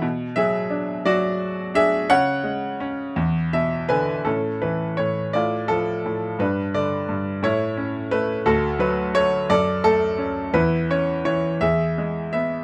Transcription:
<<
  \new Staff \with { instrumentName = "Grand piano" } { \time 6/8 \key e \mixolydian \tempo 4. = 57 << { r8 e''4 d''4 e''8 | fis''2 e''8 <b' gis''>8 | \key a \major a'8 b'8 cis''8 d''8 a'4 | b'8 d''4 cis''4 b'8 |
a'8 b'8 cis''8 d''8 a'4 | b'8 cis''8 cis''8 e''4 e''8 | } \\ { r8 gis'4 fis'4 gis'8 | cis''2 r4 | cis'4. f'4. | d'4. e'4. |
fis'4. a'4. | e'4. gis'4. | } >> }
  \new Staff \with { instrumentName = "Grand piano" } { \clef bass \time 6/8 \key e \mixolydian b,8 fis8 d'8 fis4 d'8 | cis8 gis8 cis'8 e,8 b,8 d8 | \key a \major a,8 e8 a,8 a,8 f8 a,8 | g,8 d8 g,8 a,8 cis'8 a8 |
d,8 fis8 a8 fis,8 a8 cis'8 | e,8 cis'8 e8 e,8 gis8 b8 | }
>>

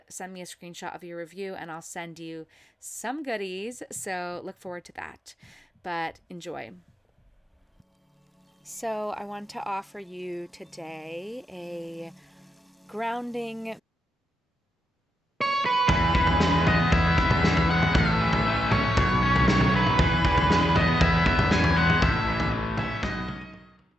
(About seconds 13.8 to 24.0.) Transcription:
<<
  \new Staff \with { instrumentName = "Lead electric guitar" } { \time 4/4 \key e \major \tempo 4 = 118 r2. cis''8 b'8~ | b'4. dis''8 e''4. fis''8 | e''4. cis''4. cis''8 b'8~ | b'4. dis''8 e''8 e''8 gis''8 fis''8 |
e''4 r8 e''8 dis''4. r8 | }
  \new Staff \with { instrumentName = "Overdriven electric guitar" } { \clef bass \time 4/4 \key e \major r1 | e8 e8 gis8 b8 e'8 b8 e8 gis8 | a,8 e8 a8 cis'8 b,8 cis'8 dis8 fis8 | e8 e8 gis8 b8 e'8 b8 e8 gis8 |
a,8 e8 a8 cis'8 b,8 cis'8 dis8 fis8 | }
  \new Staff \with { instrumentName = "Picked electric bass" } { \clef bass \time 4/4 \key e \major r1 | e,8 e,4. e,8 e,4. | a,,2 b,,2 | e,8 e,4. e,8 e,4. |
a,,2 b,,2 | }
  \new DrumStaff \with { instrumentName = "Drums" } \drummode { \time 4/4 r4 r4 r4 r4 | <bd tomfh>8 bd16 tomfh16 sn8 <tomfh toml>8 bd8 bd16 <tomfh toml>16 sn16 tomfh8 toml16 | <bd tomfh>8. tomfh16 r8 <tomfh toml>8 bd8. tomfh16 sn16 tomfh8 toml16 | <bd tomfh>8 bd16 tomfh16 sn8 <tomfh toml>8 bd8 bd16 <tomfh toml>16 sn16 tomfh8 toml16 |
<bd tomfh>8. tomfh16 r8 <tomfh toml>8 <bd sn>8 tommh16 tommh16 toml8 tomfh16 tomfh16 | }
>>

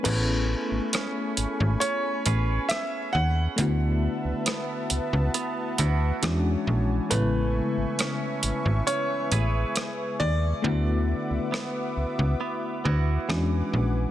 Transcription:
<<
  \new Staff \with { instrumentName = "Analog synth pad" } { \time 4/4 \key a \major \tempo 4 = 68 << { cis'''1 | a''1 | cis'''1 | d'''2. d'''4 | } \\ { <a gis'' b''>1 | <b' e'' fis''>2. <cis'' gis''>4 | <b' e''>1 | <b' e'' fis''>2. <b' fis'' gis''>4 | } >> }
  \new Staff \with { instrumentName = "Grand piano" } { \time 4/4 \key a \major b'2 cis''4 e''8 fis''8~ | fis''4. r2 r8 | b'2 cis''4. d''8~ | d''2~ d''8 r4. | }
  \new Staff \with { instrumentName = "Clean electric guitar" } { \time 4/4 \key a \major a4 cis'4 cis'8 <cis' gis' b'>4. | d4 b4 b8 <b e' fis'>8 e4 | a4 cis'4 cis'8 <gis' b'>4. | d4 b4 b8 <b e' fis'>8 e4 | }
  \new Staff \with { instrumentName = "FM electric piano" } { \time 4/4 \key a \major <b cis' e' gis'>1 | <a b e' fis'>2. <gis cis' d' fis'>4 | <cis gis b e'>1 | <a b e' fis'>2. <gis cis' d' fis'>4 | }
  \new Staff \with { instrumentName = "FM bass" } { \clef bass \time 4/4 \key a \major a,,8. gis,,16 r8 gis,,16 gis,,16 r8 a,,8 r8 dis,8 | d,8. cis,16 r8 cis,16 cis,16 r8 d,8 e,8 bes,,8 | a,,8. gis,,16 r8 gis,,16 gis,,16 r8 a,,8 r8 dis,8 | d,8. cis,16 r8 cis,16 cis,16 r8 d,8 e,8 bes,,8 | }
  \new DrumStaff \with { instrumentName = "Drums" } \drummode { \time 4/4 <cymc hh>4 <hh ss>8 hh8 hh8 hh8 <hh ss>4 | hh4 <hh ss>8 hh8 hh8 hh8 <hh ss>4 | hh4 <hh ss>8 hh8 hh8 hh8 <hh ss>4 | r4 ss4 r4 ss4 | }
>>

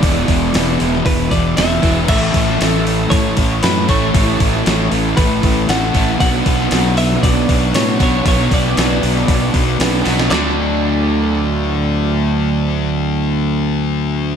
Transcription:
<<
  \new Staff \with { instrumentName = "Clean electric guitar" } { \time 4/4 \key d \major \tempo 4 = 117 d''4. r8 b'8 d''8 e''4 | e''2 cis''4 b'8 cis''8~ | cis''4. r8 b'4 fis''4 | fis''4. e''8 d''4 cis''8 cis''8 |
cis''8 d''2. r8 | d''1~ | d''1 | }
  \new Staff \with { instrumentName = "Overdriven electric guitar" } { \time 4/4 \key d \major <e gis b e'>8 <gis b e'>8 <e gis b e'>8 <gis b e'>8 <e gis b e'>8 <gis b e'>8 <e gis b e'>8 <gis b e'>8 | <a, e a cis' e'>8 <a cis' e'>8 <e a cis' e'>8 <a cis' e'>8 <a, e a cis' e'>8 <a cis' e'>8 <e a cis' e'>8 <a cis' e'>8 | <a, e a cis' e'>8 <a cis' e'>8 <e a cis' e'>8 <a cis' e'>8 <a, e a cis' e'>8 <a cis' e'>8 <e a cis' e'>8 <a cis' e'>8 | <b, fis b d' fis'>8 <b d' fis'>8 <fis b d' fis'>8 <b d' fis'>8 <b, fis b d' fis'>8 <b d' fis'>8 <fis b d' fis'>8 <b d' fis'>8 |
<b, fis b d' fis'>8 <b d' fis'>8 <fis b d' fis'>8 <b d' fis'>8 <b, fis b d' fis'>8 <b d' fis'>8 <fis b d' fis'>8 <b d' fis'>8 | <d fis a d'>1~ | <d fis a d'>1 | }
  \new Staff \with { instrumentName = "Distorted electric guitar" } { \clef bass \time 4/4 \key d \major <e, b, e>8 <b, e>8 <e, b, e>4. <b, e>8 <e, b, e>8 <b, e>8 | <a, e a>8 <e a>8 <a, e a>4. <e a>8 <a, e a>8 <e a>8 | <a, e a>8 <e a>8 <a, e a>4. <e a>8 <a, e a>8 <e a>8 | <b, fis b>8 <fis b>8 <b, fis b>4. <fis b>8 <b, fis b>8 <fis b>8 |
<b, fis b>8 <fis b>8 <b, fis b>4. <fis b>8 <b, fis b>8 <fis b>8 | <d a d'>1~ | <d a d'>1 | }
  \new Staff \with { instrumentName = "Overdriven electric guitar" } { \clef bass \time 4/4 \key d \major <e, b, e>2.~ <e, b, e>8 <e, b, e>8 | <a, e a>2.~ <a, e a>8 <a, e a>8 | <a, e a>2.~ <a, e a>8 <a, e a>8 | <b, fis b>2.~ <b, fis b>8 <b, fis b>8 |
<b, fis b>2.~ <b, fis b>8 <b, fis b>8 | <d a d'>1~ | <d a d'>1 | }
  \new Staff \with { instrumentName = "Fingered electric bass" } { \clef bass \time 4/4 \key d \major e,,8 e,,8 e,,8 e,,8 e,,8 e,,8 e,,8 e,,8 | a,,8 a,,8 a,,4 a,,8 a,,8 fis,8 a,,8 | a,,8 a,,8 a,,8 a,,8 a,,8 a,,8 a,,8 a,,8 | b,,8 b,,8 b,,4 b,,8 b,,8 a,8 b,,8 |
b,,8 b,,8 b,,8 b,,8 b,,8 b,,8 b,,8 b,,8 | d,1~ | d,1 | }
  \new DrumStaff \with { instrumentName = "Drums" } \drummode { \time 4/4 <hho bd>8 <hho bd>8 <hho sn>8 hho16 sn16 <hho bd>8 <hho bd>8 <hho sn>8 <hho bd>8 | <cymc bd>8 <hho bd>16 sn16 <hho sn>8 hho8 <hho bd>8 <hho bd>8 <hho sn>8 <hho bd>8 | <hho bd>8 <hho bd>16 sn16 <hho sn>8 hho8 <hho bd>8 <hho bd>8 <hho sn>8 <hho bd>8 | <hho bd>8 <hho bd>16 sn16 <hho sn>8 hho16 sn16 <hho bd>8 <hho bd>8 <hho sn>8 <hho bd>8 |
<hho bd>8 <hho bd>16 sn16 <hho sn>8 hho16 sn16 <hho bd>8 <hho bd>8 <hho sn>8 <hho sn>16 sn16 | <hc sn>4 r4 r4 r4 | r4 r4 r4 r4 | }
>>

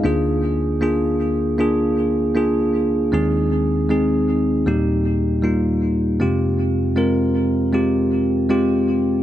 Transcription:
<<
  \new Staff \with { instrumentName = "Tine electric piano" } { \time 4/4 \key bes \dorian \tempo 4 = 78 <bes d' f' aes'>4 <bes d' f' aes'>4 <bes d' f' aes'>4 <bes d' f' aes'>4 | <aes c' ees' aes'>4 <aes c' ees' aes'>4 <g bes ees' g'>4 <g bes ees' f'>4 | <aes c' f' g'>4 <aes c' f' bes'>4 <aes c' f' g'>4 <aes c' f' g'>4 | }
  \new Staff \with { instrumentName = "Tine electric piano" } { \clef bass \time 4/4 \key bes \dorian <d, d>1 | <ees, ees>2 <ees, bes,>2 | <f, c>1 | }
>>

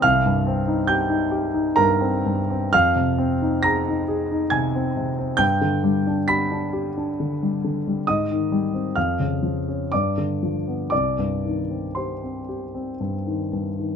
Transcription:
<<
  \new Staff \with { instrumentName = "Grand piano" } { \time 3/4 \key c \minor \tempo 4 = 66 <f'' f'''>4 <g'' g'''>4 <bes' bes''>4 | <f'' f'''>4 <bes'' bes'''>4 <aes'' aes'''>4 | <g'' g'''>4 <b'' b'''>2 | <ees'' ees'''>4 <f'' f'''>4 <d'' d'''>4 |
<d'' d'''>4 <c'' c'''>4 r4 | }
  \new Staff \with { instrumentName = "Grand piano" } { \clef bass \time 3/4 \key c \minor c,16 g,16 c'16 ees'16 g'16 ees'16 g'16 ees'16 g,16 c'16 g,16 c'16 | f,16 c16 c'16 ees'16 aes'16 ees'16 aes'16 ees'16 c16 c'16 c16 c'16 | g,16 d16 g16 d'16 g'16 d'16 g'16 d'16 d16 g16 d16 g16 | aes,16 ees16 g16 c'16 f,16 des16 f16 des'16 g,16 d16 f16 b16 |
c,16 g,16 ees16 c'16 g'16 c'16 g'16 c'16 g,16 ees16 g,16 ees16 | }
>>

